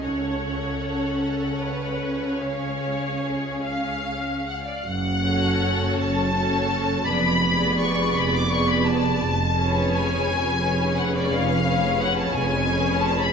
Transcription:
<<
  \new Staff \with { instrumentName = "Violin section" } { \time 12/8 \key fis \minor \tempo 4. = 56 fis''2. eis''4. eis''4 fis''32 eis''32 d''32 eis''32 | fis''4. a''4. ces'''4 cis'''8 ces'''16 d'''16 cis'''16 ces'''16 a''8~ | a''4 gis''4. fis''16 d''16 eis''4 fis''16 a''16 gis''4 a''16 b''16 | }
  \new Staff \with { instrumentName = "Violin section" } { \time 12/8 \key fis \minor << { cis''1~ cis''4. r8 | r8 <a' cis''>4. <a' cis''>4 <ces'' d''>8 <ces'' d''>4. <ces'' d''>4 | r8 <b' cis''>4. <b' cis''>4. <b' cis''>4. <b' cis''>4 | } \\ { a'2. gis'2~ gis'8 r8 | r1. | r1. | } >> }
  \new Staff \with { instrumentName = "Viola section" } { \time 12/8 \key fis \minor cis''4. a'8 b'4 cis''4. eis''4. | r8 <cis' fis'>4. <cis' fis'>4 <ces' aes'>8 <ces' aes'>4. <ces' aes'>4 | r8 <cis' gis'>4. <cis' gis'>4. <cis' gis'>4. <cis' gis'>4 | }
  \new Staff \with { instrumentName = "Cello section" } { \clef bass \time 12/8 \key fis \minor cis'1~ cis'4. r8 | fis,4. fis,4. f,4. f,4. | eis,4. eis,4. eis,4. eis,4. | }
  \new Staff \with { instrumentName = "Double bass section" } { \clef bass \time 12/8 \key fis \minor cis,1~ cis,4. r8 | fis,,4. fis,,4. f,,4. f,,4. | eis,,4. eis,,4. eis,,4. eis,,4. | }
>>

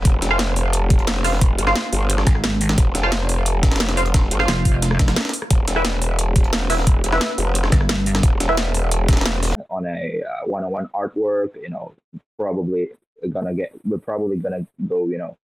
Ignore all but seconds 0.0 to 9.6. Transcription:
<<
  \new Staff \with { instrumentName = "Synth stab" } { \time 4/4 \key f \lydian \tempo 4 = 176 r8. <f' c'' f''>16 r2 r8 <f' c'' f''>16 r16 | r8. <f' c'' f''>2.~ <f' c'' f''>16~ | <f' c'' f''>8. <f' c'' f''>16 r2 r8 <f' c'' f''>16 r16 | r8. <f' c'' f''>2.~ <f' c'' f''>16 |
r8. <e' b' e''>16 r2 r8 <e' b' e''>16 r16 | r8. <e' b' e''>2.~ <e' b' e''>16~ | <e' b' e''>8. <e' b' e''>16 r2. | }
  \new Staff \with { instrumentName = "Wobble bass" } { \clef bass \time 4/4 \key f \lydian r1 | r2 r8 aes,,4. | r1 | r4 f,,2 r4 |
r1 | r2 r8 g,,4. | r1 | }
  \new Staff \with { instrumentName = "Wobble bass" } { \clef bass \time 4/4 \key f \lydian f,,8 f,,2.~ f,,8~ | f,,8 g,,8 r8 g,,4 r4. | f,,8 f,,2.~ f,,8~ | f,,8 g,,8 r2. |
e,,8 e,,2.~ e,,8~ | e,,8 f,,8 r8 f,,4 r4. | e,,8 e,,2.~ e,,8 | }
  \new DrumStaff \with { instrumentName = "Drums" } \drummode { \time 4/4 <hh bd>8 <hh sn>16 ss16 <hh sn>8 <hh hho>8 hh8 <hh bd>16 hh16 <hh sn>16 sn16 <hho sn>16 sn16 | <hh bd>8 hh16 <ss sn>16 <hh sn>8 <hh hho>8 hh16 <ss sn>16 <hh bd sn>16 ss16 <hh sn>8 <hh hho>16 <hh ss sn>16 | <hh bd>8 <hh sn>16 ss16 <hh sn>8 <hh hho>8 hh8 <hh bd sn>16 <hh sn>32 <hh sn>32 <hh sn>16 <hh sn>16 hho16 hh16 | <hh bd sn>8 hh16 <ss sn>16 <hh sn>8 <hh hho bd>8 <hh sn>16 ss16 <hh bd sn>16 <hh ss sn>16 <hh sn>32 <hh sn>32 <hh sn>32 <hh sn>32 <hh hho>16 ss16 |
<hh bd>8 <hh sn>16 ss16 <hh sn>8 <hh hho>8 hh8 <hh bd>16 hh16 <hh sn>16 sn16 <hho sn>16 sn16 | <hh bd>8 hh16 <ss sn>16 <hh sn>8 <hh hho>8 hh16 <ss sn>16 <hh bd sn>16 ss16 <hh sn>8 <hh hho>16 <hh ss sn>16 | <hh bd>8 <hh sn>16 ss16 <hh sn>8 <hh hho>8 hh8 <hh bd sn>32 <hh sn>32 <hh sn>32 <hh sn>32 <hh sn>16 sn16 <hho sn>16 sn16 | }
>>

